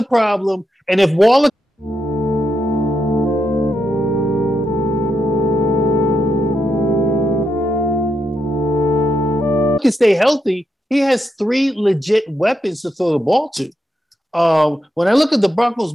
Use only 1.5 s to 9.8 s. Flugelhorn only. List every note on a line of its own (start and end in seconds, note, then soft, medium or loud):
1.81 3.22 A4 soft
3.25 3.74 C5 soft
3.73 4.65 A#4 soft
4.66 5.11 A4 soft
5.12 6.56 A4 medium
6.54 7.44 E4 soft
7.45 8.10 F4 soft
8.37 9.43 A4 medium
9.41 9.78 D5 medium